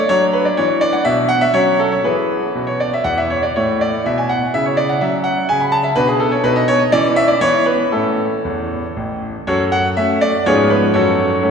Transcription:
0.09 F#3 D4 C#5
0.33 B4
0.45 D5
0.57 E3 D4 C#5
0.81 D5
0.93 F#5
1.05 B2 E5
1.29 F#5
1.41 E5
1.54 F#3 C#4 C#5
1.80 A4
1.92 C#5
2.04 E3 E4 G#4 B4
2.55 B2
2.67 C#5
2.80 D5
2.94 E5
3.04 E2 F#5
3.17 E5
3.30 C#5
3.43 D5
3.56 A2 E4 C#5
3.81 D5
4.06 B2 E5
4.18 G#5
4.29 F#5
4.54 C#3 E4 E5
4.66 C#5
4.77 D5
4.89 F#5
5.01 F#3 C#4 E5
5.24 F#5
5.49 C#3 G#5
5.60 B5
5.72 A5
5.83 E5
5.96 B2 D4 B4
6.08 G#4
6.20 A4
6.32 C#5
6.44 B2 D#4 B4
6.56 D#5
6.68 C#5
6.79 D#5
6.92 E3 C#4 D5
7.16 E5
7.28 D5
7.41 E3 B3 C#5
7.66 B4
7.92 A2 C#4 E4 A4
8.45 E2
8.96 A1
9.47 F#2 F#4 A4 C#5
9.72 F#5
9.97 A3 C#4 F#4 E5
10.21 D5
10.46 G#2 F3 B3 C#4 F4 G#4 C#5
10.70 B4
10.94 F#2 F#4 A4 C#5
11.42 F#3 A3 C#4

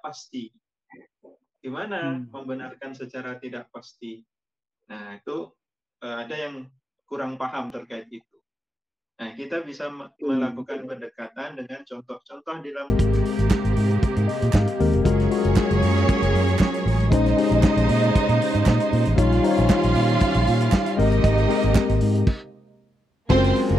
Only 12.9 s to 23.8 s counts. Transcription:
Already playing: C3 G#3 A#3 C4 G4 A#4
12.99 G#1, kick, closed hi-hat
13.13 snare, closed hi-hat
13.25 open hi-hat
13.39 G#1, closed hi-hat
13.50 kick, snare, clap
13.65 G#1, closed hi-hat
13.76 G#2, open hi-hat
13.91 closed hi-hat
14.02 muted fingered electric bass stroke, kick, closed hi-hat
14.16 G#2, closed hi-hat
14.28 D#5, open hi-hat
14.42 A#2, closed hi-hat
14.53 G#2 F5, kick, snare, clap
14.67 closed hi-hat
14.79 D#2 G#3 C4 G4 A#4, open hi-hat
14.93 F1, closed hi-hat
15.05 F#1 F#3 G#3 A#3 C#4 F4 F#4 G#4 A#4 C#5, kick, closed hi-hat
15.20 snare, closed hi-hat
15.31 G#3 F4 F#4 G#4, open hi-hat
15.38 A#4
15.45 F#1, closed hi-hat
15.56 kick, snare, clap
15.71 F#1, closed hi-hat
15.82 F#2, open hi-hat
15.97 closed hi-hat
16.09 kick, closed hi-hat
16.22 F#1, closed hi-hat
16.34 F#2, open hi-hat
16.48 closed hi-hat
16.59 kick, snare, clap
16.74 closed hi-hat
16.86 A1, open hi-hat
17.00 closed hi-hat
17.10 A#1 C#3 G#3 C#4 D#4 C5 D#5, kick, closed hi-hat
17.26 snare, closed hi-hat
17.36 G#3 C#4 D#4 G4, open hi-hat
17.44 G#4
17.51 A#1, closed hi-hat
17.63 kick, snare, clap
17.77 A#1, closed hi-hat
17.89 A#2, open hi-hat
18.04 closed hi-hat
18.15 muted fingered electric bass stroke, kick, closed hi-hat
18.29 A#2, closed hi-hat
18.42 open hi-hat
18.55 G#2, closed hi-hat
18.66 A#2, kick, snare, clap
18.80 closed hi-hat
18.93 A#2, open hi-hat
19.05 A1, closed hi-hat
19.17 A#1 D#3 G3 C#4 D#4 F4 C#5 F5, kick, closed hi-hat
19.32 snare, closed hi-hat
19.43 G3 D#4 F4 C5, open hi-hat
19.51 C#5
19.58 A#1, closed hi-hat
19.70 kick, snare, clap
19.83 A#1, closed hi-hat
19.95 A#2, open hi-hat
20.09 closed hi-hat
20.20 kick, closed hi-hat
20.34 A#1, closed hi-hat
20.47 A#2, open hi-hat
20.61 closed hi-hat
20.72 kick, snare, clap
20.86 closed hi-hat
20.97 G#1 C3 G#3 A#3 C4 D#4 G4 A#4 D#5, open hi-hat
21.12 closed hi-hat
21.24 G#1, kick, closed hi-hat
21.38 closed hi-hat
21.49 G#3 C4 G4 A#4, open hi-hat
21.63 G#1, closed hi-hat
21.75 kick, snare, clap
21.89 G#1, closed hi-hat
22.01 G#2, open hi-hat
22.15 closed hi-hat
22.27 kick, crash
23.29 F#1 F#3 G#3 A#3 C4 C#4 F4 F#4 G#4 A4 C5, kick, crash
23.37 A#4
23.44 closed hi-hat
23.56 open hi-hat
23.69 F#1 A#3 A#4, closed hi-hat

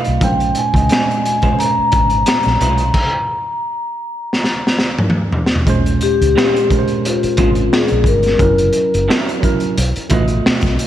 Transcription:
Already playing: B2 A3 F4 D#5 F5
0.05 B1, closed hi-hat
0.20 A#1 A#2 G#3 C#4 G5, kick, closed hi-hat
0.24 C5
0.40 closed hi-hat
0.55 G#5, closed hi-hat
0.74 C#2 A#2 G#3 C#4 D#5, kick, closed hi-hat
0.89 finger snap, snare, closed hi-hat
1.11 closed hi-hat
1.25 G#5, closed hi-hat
1.42 A#2 G#3 C#4 F4 B4 C5, kick, closed hi-hat
1.53 C5
1.59 A#5, closed hi-hat
1.78 muted fingered electric bass stroke
1.92 G#1, kick, closed hi-hat
2.10 closed hi-hat
2.26 finger snap, muted clean electric guitar stroke, snare, closed hi-hat
2.43 A#1, closed hi-hat
2.47 snare
2.60 B1 G#3 C#4 F4 C5, closed hi-hat
2.78 closed hi-hat
2.94 kick, crash
4.33 snare
4.44 snare
4.67 snare
4.79 snare
4.99 mid tom
5.10 mid tom
5.33 floor tom
5.46 snare
5.56 floor tom
5.66 A#1 A#2 G#3 C#4 C5, kick, closed hi-hat
5.86 closed hi-hat
6.01 G4, closed hi-hat
6.21 C#2, closed hi-hat
6.36 G#3 C#4 F4 C5, finger snap, snare
6.56 closed hi-hat
6.68 A#2 G#3 C#4 A#4, kick, closed hi-hat
6.79 C5
6.88 closed hi-hat
7.05 F4, closed hi-hat
7.23 muted fingered electric bass stroke, closed hi-hat
7.36 G#1 A#2 G#3 C4 C#4 F4 C5, kick, closed hi-hat
7.40 F4
7.45 C#4
7.55 closed hi-hat
7.73 G#4, finger snap, snare
7.88 A#1, closed hi-hat
8.04 G1 A#4, kick, closed hi-hat
8.23 snare, closed hi-hat
8.38 F#1 F#3 C#4 E4 A#4, kick, closed hi-hat
8.58 closed hi-hat
8.73 closed hi-hat
8.94 F#1, closed hi-hat
9.08 F#3 C#4 E4 A#4, finger snap, snare
9.29 closed hi-hat
9.41 F#3 C#4 E4 A#4, kick, closed hi-hat
9.60 closed hi-hat
9.78 B1, closed hi-hat
9.96 muted fingered electric bass stroke, closed hi-hat
10.09 A1 B2 A3 D#4 F4 B4 D#5, kick, closed hi-hat
10.28 closed hi-hat
10.46 finger snap, muted fingered electric bass stroke, snare
10.61 B1, kick, closed hi-hat
10.65 snare
10.79 closed hi-hat

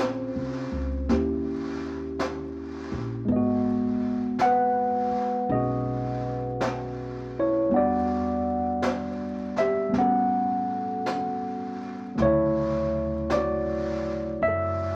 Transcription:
Already playing: A#1 C4 C#4 F4 G#4 C5
0.36 C2
0.72 C#2
1.09 D#2 A#3 C#4 E4 G4, brush sweep, snare
2.19 brush sweep, snare, hi-hat pedal
2.92 A#1
3.25 G#1 G#3 B3
3.29 D#5, brush sweep
3.36 F#4
4.39 F#5, brush sweep, snare, hi-hat pedal
4.45 B4
5.11 muted upright bass stroke
5.49 B1 C#4 F#4 G#4 D#5, brush sweep
5.55 F#4
6.61 brush sweep, snare, hi-hat pedal
7.39 E4 C#5
7.69 E2 G3 B3 D4, brush sweep
7.74 F#4 D5 F#5
8.82 brush sweep, snare, hi-hat pedal
9.56 G4 E5, snare
9.89 G3 B3
9.94 A1 C#4, brush sweep, snare
9.99 F#4 A4 F#5
11.06 brush sweep, snare, hi-hat pedal
12.15 D2 C#3 F#3 A3, brush sweep, snare
12.20 E4 C#5
12.25 E4
13.30 D5, brush sweep, snare, hi-hat pedal
13.37 F#4
14.41 F#2 E5, brush sweep
14.48 A4

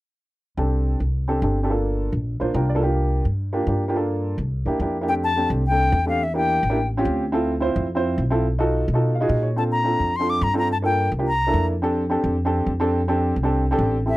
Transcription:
0.57 C2 C4 D4 G4 A4
1.00 C2
1.28 C4 D4 G4 A4
1.42 G1 C4 D4 G4 A4
1.63 C4 D4 G4 A4
1.70 A#3 D4 F4 A4
2.12 A#1
2.40 A#1 A#3 D4 F4 C5
2.54 C2 A#3 D4 F4 A#4 G5
2.69 D5
2.75 A#3 D4 F4 A4
2.82 A#3 D4 F4 G4
3.25 G2
3.53 A#3 D4 F4 G4
3.67 G2 A#3 D4 F4 G4
3.88 A#3 D4 F4 G4
3.95 A#3 D4 F4 A4
4.38 C2
4.66 E2 A#3 D4 E4 G4
4.80 F2 A#3 D4 E4 G4
5.01 A#3 D4 E4 G4
5.08 A3 C4 D4 G4 G5
5.24 A5
5.36 A3 C4 D4 G4
5.50 C2
5.67 A3 G5
5.71 C4 D4 A4
5.92 E2
6.06 A3 C4 D4 G4 F5
6.23 E5
6.34 A#3 D4 E4 G4 G5
6.63 A1
6.70 A#3 D4 E4 G4
6.97 C4 C#4 F4 G4
7.05 D2
7.32 C4 E4 F4 A4
7.60 C4 E4 F4 C5
7.76 F2
7.95 C4 E4 F4 C5
8.18 B1
8.30 C4 E4 F4 A4
8.59 D#4 F4 F#4 A4
8.88 B2
8.94 D#4 F4 F#4 A4
9.15 F5
9.20 D#4 F4 F#4 G#4
9.28 A#2 D#5
9.43 C#5
9.56 C4 D4 F4 A4 A5
9.72 A#5
9.84 C4 D4 F4 A4
10.00 F2
10.16 C4 D4 F4 C6
10.21 A4
10.30 D6
10.41 G2 A#5
10.54 C4 D4 F4 A4
10.59 A#5
10.72 A5
10.82 A#3 D4 F4 A4 G5
11.12 C2
11.19 A#3 D4 F4 G4
11.27 A#5
11.47 A#3 D4 E4 A4
11.53 F2
11.82 C4 D4 G4 A4
12.10 C4 D4 G4 A4
12.24 F2
12.45 C4 D4 G4 A4
12.66 F2
12.80 C4 D4 G4 A4
13.08 C4 D4 G4 A4
13.36 C2
13.43 C4 D4 G4 A4
13.71 C4 D4 G4 A4
13.79 A1
14.06 C4 E4 G4 A4 E5

